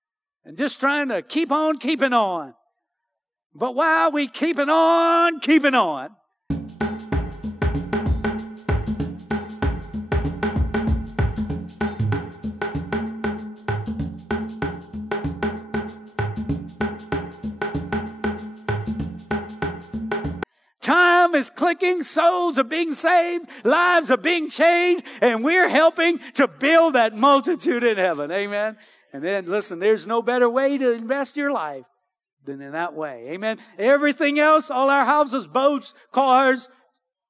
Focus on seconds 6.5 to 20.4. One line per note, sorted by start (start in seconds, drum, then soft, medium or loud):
6.50 low conga medium
6.50 shaker medium
6.68 shaker medium
6.80 cross-stick medium
6.80 open hi-hat medium
6.80 high conga medium
6.80 shaker medium
6.99 shaker medium
7.12 kick loud
7.12 cross-stick loud
7.12 low conga medium
7.12 shaker medium
7.31 shaker medium
7.43 high conga medium
7.43 shaker medium
7.62 kick loud
7.62 cross-stick loud
7.62 shaker loud
7.75 low conga medium
7.75 shaker loud
7.93 cross-stick loud
7.93 high conga medium
7.93 shaker medium
8.06 kick loud
8.06 open hi-hat medium
8.06 shaker medium
8.24 cross-stick loud
8.24 high conga medium
8.24 shaker loud
8.38 shaker medium
8.57 shaker medium
8.68 kick loud
8.68 cross-stick loud
8.68 mid tom medium
8.68 shaker medium
8.86 high conga medium
8.86 shaker loud
9.00 low conga medium
9.00 shaker medium
9.19 shaker medium
9.30 cross-stick medium
9.30 open hi-hat medium
9.30 high conga medium
9.30 shaker medium
9.49 shaker medium
9.62 kick loud
9.62 cross-stick loud
9.62 low conga medium
9.62 shaker medium
9.82 shaker medium
9.93 high conga medium
9.93 shaker medium
10.12 kick loud
10.12 cross-stick loud
10.12 shaker loud
10.25 low conga medium
10.25 shaker medium
10.43 cross-stick loud
10.43 high conga medium
10.43 shaker medium
10.56 kick medium
10.56 shaker medium
10.74 cross-stick loud
10.74 high conga medium
10.74 shaker loud
10.87 kick medium
10.87 shaker medium
11.06 shaker medium
11.18 kick loud
11.18 cross-stick medium
11.18 mid tom medium
11.18 shaker medium
11.36 high conga medium
11.36 shaker loud
11.50 low conga medium
11.50 shaker medium
11.69 shaker medium
11.81 cross-stick medium
11.81 open hi-hat medium
11.81 high conga medium
11.81 shaker medium
11.99 mid tom loud
11.99 high conga medium
11.99 shaker medium
12.12 cross-stick medium
12.12 low conga medium
12.12 shaker medium
12.31 shaker medium
12.43 high conga medium
12.43 shaker medium
12.62 cross-stick medium
12.62 shaker loud
12.75 low conga medium
12.75 shaker medium
12.93 cross-stick loud
12.93 high conga medium
12.93 shaker medium
13.06 shaker soft
13.24 cross-stick medium
13.24 high conga medium
13.24 shaker medium
13.38 shaker medium
13.56 shaker soft
13.68 cross-stick medium
13.68 mid tom medium
13.68 shaker medium
13.86 high conga medium
13.86 shaker loud
13.99 low conga medium
13.99 shaker medium
14.18 shaker medium
14.30 cross-stick medium
14.30 high conga medium
14.30 shaker medium
14.49 shaker medium
14.62 cross-stick medium
14.62 low conga medium
14.62 shaker medium
14.81 shaker medium
14.93 high conga medium
14.93 shaker medium
15.11 cross-stick loud
15.11 shaker loud
15.24 low conga medium
15.24 shaker medium
15.43 cross-stick loud
15.43 high conga medium
15.43 shaker medium
15.56 shaker medium
15.74 cross-stick medium
15.74 high conga medium
15.74 shaker loud
15.88 shaker medium
16.07 shaker soft
16.18 cross-stick medium
16.18 mid tom medium
16.18 shaker medium
16.36 high conga medium
16.36 shaker loud
16.49 low conga medium
16.49 shaker medium
16.68 shaker medium
16.80 cross-stick medium
16.80 high conga medium
16.80 shaker soft
16.99 shaker medium
17.12 cross-stick loud
17.12 low conga medium
17.12 shaker medium
17.31 shaker medium
17.43 high conga medium
17.43 shaker medium
17.62 cross-stick medium
17.62 shaker loud
17.75 low conga medium
17.75 shaker medium
17.93 cross-stick medium
17.93 high conga medium
17.93 shaker medium
18.06 shaker soft
18.24 cross-stick medium
18.24 high conga medium
18.24 shaker medium
18.38 shaker medium
18.56 shaker soft
18.68 cross-stick medium
18.68 mid tom medium
18.68 shaker medium
18.86 high conga medium
18.86 shaker loud
19.00 low conga medium
19.00 shaker medium
19.19 shaker medium
19.31 cross-stick medium
19.31 high conga medium
19.31 shaker medium
19.49 shaker medium
19.62 cross-stick medium
19.62 low conga medium
19.62 shaker medium
19.81 shaker medium
19.93 high conga medium
19.93 shaker medium
20.12 cross-stick loud
20.12 shaker loud
20.24 low conga medium
20.24 shaker medium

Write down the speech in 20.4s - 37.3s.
time is clicking, souls are being saved, lives are being changed, and we're helping to build that multitude in heaven. Amen. And then listen, there's no better way to invest your life than in that way. Amen. Everything else, all our houses, boats, cars,